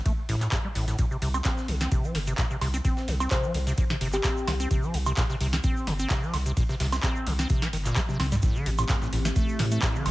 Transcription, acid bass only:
0.06 0.13 A3 medium
0.29 0.36 A1 medium
0.41 0.47 A2 medium
0.52 0.59 G2 medium
0.65 0.68 G3 medium
0.75 0.86 A2 medium
0.88 0.97 A2 medium
1.11 1.17 C3 medium
1.22 1.29 C3 medium
1.34 1.38 C4 medium
1.45 1.70 C4 medium
1.68 1.75 C3 loud
1.81 1.90 C4 medium
1.92 2.06 C3 medium
2.04 2.16 F3 medium
2.15 2.19 C3 medium
2.27 2.33 C3 medium
2.38 2.45 A#2 medium
2.51 2.57 C3 medium
2.61 2.68 C3 medium
2.74 2.77 C4 medium
2.85 3.09 C4 medium
3.08 3.15 C3 medium
3.20 3.29 C4 medium
3.31 3.45 C3 medium
3.44 3.56 F3 medium
3.55 3.59 C3 medium
3.67 3.73 C3 medium
3.78 3.85 A#2 medium
3.90 3.96 C3 medium
4.01 4.08 C3 medium
4.13 4.17 C4 medium
4.24 4.49 C4 medium
4.48 4.54 C3 loud
4.60 4.69 C4 medium
4.71 4.85 C3 medium
4.83 4.96 F3 medium
4.94 4.98 C3 medium
5.06 5.12 C3 medium
5.17 5.24 A#2 medium
5.30 5.36 C3 medium
5.41 5.47 C3 medium
5.53 5.57 C4 medium
5.64 5.89 C4 medium
5.87 5.94 C3 medium
5.99 6.08 C4 medium
6.10 6.24 C3 medium
6.23 6.35 F3 medium
6.34 6.38 C3 medium
6.46 6.52 C3 medium
6.57 6.64 A#2 medium
6.69 6.75 C3 medium
6.80 6.87 C3 medium
6.92 6.96 C4 medium
7.03 7.28 C4 medium
7.27 7.33 C3 loud
7.39 7.48 C4 medium
7.50 7.64 C3 medium
7.62 7.68 F3 medium
7.73 7.77 D#3 medium
7.86 7.98 A#2 medium
7.96 8.00 C4 loud
8.09 8.18 C3 loud
8.20 8.26 C4 medium
8.32 8.36 G3 loud
8.43 8.57 A2 medium
8.55 8.68 D3 medium
8.66 8.70 A2 medium
8.79 8.85 A2 medium
8.89 8.96 G2 medium
9.02 9.08 A2 medium
9.13 9.20 A2 medium
9.25 9.29 A3 medium
9.36 9.61 A3 medium
9.59 9.66 A2 medium
9.72 9.81 A3 medium
9.82 9.96 A2 medium
9.95 10.07 D3 medium
10.06 10.10 A2 medium

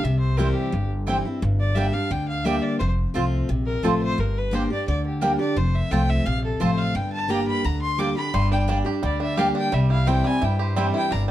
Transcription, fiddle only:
0.03 0.19 E5 medium
0.19 0.39 C5 medium
0.37 0.55 A#4 medium
0.54 0.89 G4 medium
1.60 1.77 D5 medium
1.75 1.95 E5 medium
1.93 2.13 F5 loud
2.11 2.27 G5 medium
2.28 2.46 F5 medium
2.45 2.63 E5 medium
2.62 2.78 D5 loud
2.79 2.90 C5 medium
3.66 3.85 A#4 medium
3.83 4.01 A4 medium
4.02 4.21 C5 loud
4.20 4.39 A#4 medium
4.38 4.56 B4 loud
4.54 4.71 C5 medium
4.72 4.87 D5 medium
4.88 5.04 D5 medium
5.06 5.24 G4 medium
5.23 5.39 A#4 medium
5.40 5.58 D5 loud
5.57 5.76 C5 medium
5.75 5.93 E5 loud
5.91 6.11 G5 loud
6.10 6.27 E5 loud
6.25 6.43 F5 loud
6.44 6.62 A4 medium
6.61 6.79 C5 medium
6.78 6.96 F5 loud
6.95 7.12 G5 medium
7.12 7.31 A5 loud
7.30 7.47 A#5 medium
7.47 7.67 B5 loud
7.65 7.81 A#5 loud
7.82 8.00 C6 loud
7.99 8.16 D6 loud
8.16 8.35 B5 loud
8.34 8.51 C6 loud
8.52 8.62 G5 loud
9.04 9.20 D5 medium
9.22 9.40 E5 loud
9.39 9.56 F5 medium
9.57 9.75 G5 loud
9.74 9.90 E5 loud
9.91 10.09 F5 loud
10.07 10.28 G5 loud
10.26 10.45 G#5 loud
10.44 10.60 G5 medium
10.61 10.80 C5 medium
10.78 10.94 E5 medium
10.95 11.13 G5 loud
11.12 11.29 A#5 loud

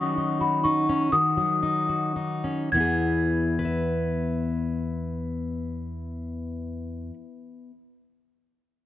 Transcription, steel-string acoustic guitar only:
0.00 1.09 D#3 medium
0.00 1.09 F#3 soft
0.00 0.88 C#4 soft
0.00 0.17 D#4 soft
0.00 0.40 F#4 medium
0.17 0.63 D#4 soft
0.41 1.10 F#4 medium
0.65 1.10 D#4 soft
0.89 1.10 C#4 soft
1.12 2.69 D#3 medium
1.12 1.88 F#4 medium
1.37 2.68 F#3 soft
1.63 2.15 D#4 soft
1.89 2.69 F#4 soft
2.16 2.69 D#4 soft
2.44 2.69 C#4 soft
2.72 7.09 E2 soft
2.72 7.12 E3 soft
2.76 7.13 B3 soft
2.76 3.59 E4 soft
2.80 3.65 G#4 soft
3.59 7.71 B4 soft
3.65 7.74 E5 soft

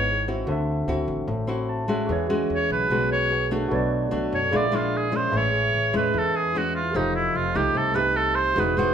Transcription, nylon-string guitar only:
0.00 0.46 G#2 soft
0.28 0.85 C4 medium
0.28 0.85 E4 medium
0.28 0.85 F#4 medium
0.48 1.26 D3 medium
0.88 1.28 C4 medium
0.88 1.28 E4 medium
0.88 1.29 F#4 medium
1.27 2.07 A2 soft
1.47 1.85 C4 medium
1.47 1.85 E4 medium
1.47 1.86 F#4 medium
1.88 2.26 G#3 medium
1.88 2.26 C#4 medium
1.88 2.26 F#4 medium
2.10 2.88 E3 medium
2.30 2.87 G#3 medium
2.30 2.87 C#4 medium
2.30 2.87 F#4 medium
2.90 3.69 B2 soft
2.90 3.30 G#3 soft
2.90 3.31 C#4 soft
2.90 3.31 F#4 medium
3.51 4.08 A3 medium
3.51 4.08 D4 medium
3.51 4.09 F#4 medium
3.71 4.50 B2 medium
4.11 4.38 A3 medium
4.11 4.38 D4 medium
4.11 4.39 F#4 medium
4.52 5.31 A#2 soft
4.52 4.64 G#3 soft
4.52 4.64 D4 soft
4.52 4.64 E4 medium
4.72 5.09 G#3 medium
4.72 5.09 D4 medium
4.72 5.10 E4 medium
5.12 5.49 G#3 medium
5.12 5.49 C#4 medium
5.12 5.50 E4 medium
5.32 6.11 A2 medium
5.93 6.51 G#3 medium
5.93 6.51 C#4 medium
5.93 6.51 E4 medium
6.14 6.92 E3 soft
6.55 6.80 G#3 medium
6.55 6.81 C#4 medium
6.55 6.81 E4 medium
6.94 7.73 F3 medium
6.94 7.34 A3 medium
6.94 7.35 D#4 medium
6.94 7.35 G4 medium
7.55 7.92 A3 medium
7.55 7.92 D#4 medium
7.55 7.92 G4 medium
7.75 8.53 C3 soft
7.94 8.52 A3 medium
7.94 8.52 D#4 medium
7.94 8.53 G4 medium
8.57 8.94 E3 medium
8.57 8.74 G#3 medium
8.57 8.73 D#4 medium
8.57 8.74 F#4 medium
8.77 8.94 G#3 medium
8.77 8.94 D#4 medium
8.77 8.94 F#4 medium

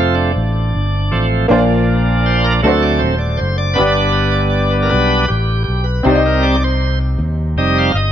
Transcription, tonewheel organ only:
0.00 0.32 F3 soft
0.00 0.32 A3 soft
0.00 0.33 C4 medium
0.00 0.15 F4 medium
0.15 1.26 D4 medium
1.11 1.46 F3 soft
1.11 1.47 A3 soft
1.11 1.47 C4 soft
1.51 2.61 F3 medium
1.51 2.61 A#3 soft
1.51 2.61 D4 medium
2.26 2.46 C5 medium
2.44 2.53 A#4 medium
2.63 3.14 F#3 medium
2.63 3.15 A3 medium
2.63 3.15 C4 medium
2.63 2.84 A4 medium
2.83 3.01 D5 medium
2.99 3.18 C5 medium
3.19 3.40 D5 medium
3.37 3.57 C5 medium
3.58 3.78 D5 loud
3.74 4.88 G3 soft
3.74 4.90 B3 medium
3.74 4.89 D4 medium
3.74 3.94 B4 medium
3.92 4.12 D5 medium
4.13 4.34 B4 medium
4.32 4.41 D5 medium
4.50 4.72 D5 medium
4.71 4.77 B4 medium
4.83 4.91 A#4 medium
4.89 5.25 G3 medium
4.89 5.26 B3 soft
4.89 5.26 D4 medium
4.89 5.30 B4 medium
5.28 5.63 G4 medium
5.64 5.86 G4 medium
5.84 6.05 B4 medium
6.05 6.56 G3 medium
6.05 6.56 C4 soft
6.05 6.57 D#4 medium
6.05 6.23 C5 medium
6.26 6.45 A#4 medium
6.43 6.63 D5 medium
6.64 6.99 C5 medium
7.58 7.92 G3 soft
7.58 7.92 C4 soft
7.58 7.92 D#4 medium
7.58 7.78 D#5 medium
7.78 7.97 F5 medium
7.95 8.11 D#5 medium

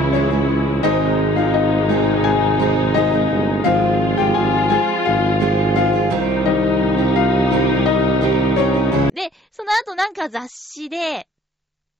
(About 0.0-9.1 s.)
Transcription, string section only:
0.00 0.81 C#3 medium
0.00 6.08 G#3 medium
0.00 0.81 E4 medium
0.85 3.64 C3 medium
0.85 3.63 D#4 medium
3.65 6.09 F4 medium
6.13 8.91 G3 medium
6.13 8.91 D#4 medium
8.93 9.10 C#3 medium
8.93 9.10 G#3 medium
8.93 9.10 E4 medium

